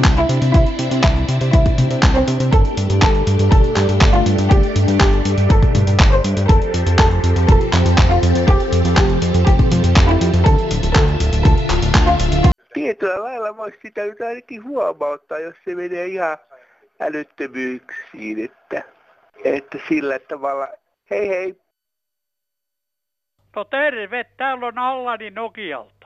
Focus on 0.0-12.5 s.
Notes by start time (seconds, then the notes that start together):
Already playing: C4 D4 E4
0.05 C2, kick, clap, closed hi-hat
0.17 E4, closed hi-hat
0.29 C3, closed hi-hat
0.42 C3, closed hi-hat
0.54 C2 E4, kick, closed hi-hat
0.66 closed hi-hat
0.79 C3, closed hi-hat
0.91 C3, closed hi-hat
1.04 C2 E4, kick, clap, closed hi-hat
1.16 closed hi-hat
1.29 C3, closed hi-hat
1.41 C3, closed hi-hat
1.53 C2 E4, kick, closed hi-hat
1.66 kick, closed hi-hat, high tom
1.78 C3, closed hi-hat, high tom
1.91 C3, closed hi-hat
2.03 C2, kick, clap, closed hi-hat
2.15 C4, closed hi-hat
2.28 C3, closed hi-hat
2.40 C3, closed hi-hat
2.52 G1 A3 D4 G4 A4, kick, closed hi-hat
2.65 closed hi-hat
2.77 G2, closed hi-hat
2.90 G2, closed hi-hat
3.02 G1 A4, kick, clap, closed hi-hat
3.15 closed hi-hat
3.27 G2, closed hi-hat
3.39 G2, closed hi-hat
3.52 G1 A4, kick, closed hi-hat, high tom
3.64 closed hi-hat
3.76 G2, clap, closed hi-hat
3.89 G2, closed hi-hat
4.01 G1, kick, clap, closed hi-hat
4.14 F4, closed hi-hat
4.26 G2, closed hi-hat
4.38 G2, closed hi-hat
4.51 G1 G4, kick, closed hi-hat
4.63 closed hi-hat
4.76 G2, closed hi-hat
4.88 G2, closed hi-hat
5.01 G1 G4, kick, clap, closed hi-hat
5.13 closed hi-hat
5.25 G2, closed hi-hat
5.38 G2, closed hi-hat
5.50 G1 A4, kick, closed hi-hat
5.62 kick, closed hi-hat, high tom
5.75 G2, closed hi-hat, high tom
5.87 G2, closed hi-hat
6.00 G1, kick, clap, closed hi-hat
6.12 C5, closed hi-hat
6.24 G2, closed hi-hat
6.37 G2, closed hi-hat
6.49 F1 F3 C4 G4 A4, kick, closed hi-hat
6.62 closed hi-hat
6.74 F2, closed hi-hat
6.86 F2, closed hi-hat
6.99 F1 A4, kick, clap, closed hi-hat
7.11 closed hi-hat
7.24 F2, closed hi-hat
7.36 F2, closed hi-hat
7.48 F1 A4, kick, closed hi-hat, high tom
7.61 closed hi-hat
7.73 F2, clap, closed hi-hat
7.85 F2, closed hi-hat
7.98 F1, kick, clap, closed hi-hat
8.10 F4, closed hi-hat
8.23 F2, closed hi-hat
8.35 F2, closed hi-hat
8.48 F1 G4, kick, closed hi-hat
8.60 closed hi-hat
8.72 F2, closed hi-hat
8.85 F2, closed hi-hat
8.97 F1 G4, kick, clap, closed hi-hat
9.10 closed hi-hat
9.22 F2, closed hi-hat
9.34 F2, closed hi-hat
9.47 F1 G4, kick, closed hi-hat
9.59 kick, closed hi-hat, high tom
9.71 F2, closed hi-hat, high tom
9.84 F2, closed hi-hat
9.96 F1, kick, clap, closed hi-hat
10.09 E4, closed hi-hat
10.21 F2, closed hi-hat
10.34 F2, closed hi-hat
10.46 D2 D3 D4 F4 A4 E5, kick, closed hi-hat
10.58 closed hi-hat
10.71 D1, closed hi-hat
10.83 D1, closed hi-hat
10.95 D2 A4, kick, clap, closed hi-hat
11.08 closed hi-hat
11.20 D1, closed hi-hat
11.33 D1, closed hi-hat
11.45 D2 A4, kick, closed hi-hat, high tom
11.58 closed hi-hat
11.70 D1, clap, closed hi-hat
11.82 D1, closed hi-hat
11.95 D2, kick, clap, closed hi-hat
12.07 F4, closed hi-hat
12.19 D1, closed hi-hat
12.32 D1, closed hi-hat
12.44 D2 F4, kick, closed hi-hat, high tom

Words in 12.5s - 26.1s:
tietyllä lailla voisi sitä nyt ainakin huomauttaa, jos se menee ihan älyttömyyksiin, että, että sillä tavalla, hei hei. No terve, täällä on Allani Nokialta.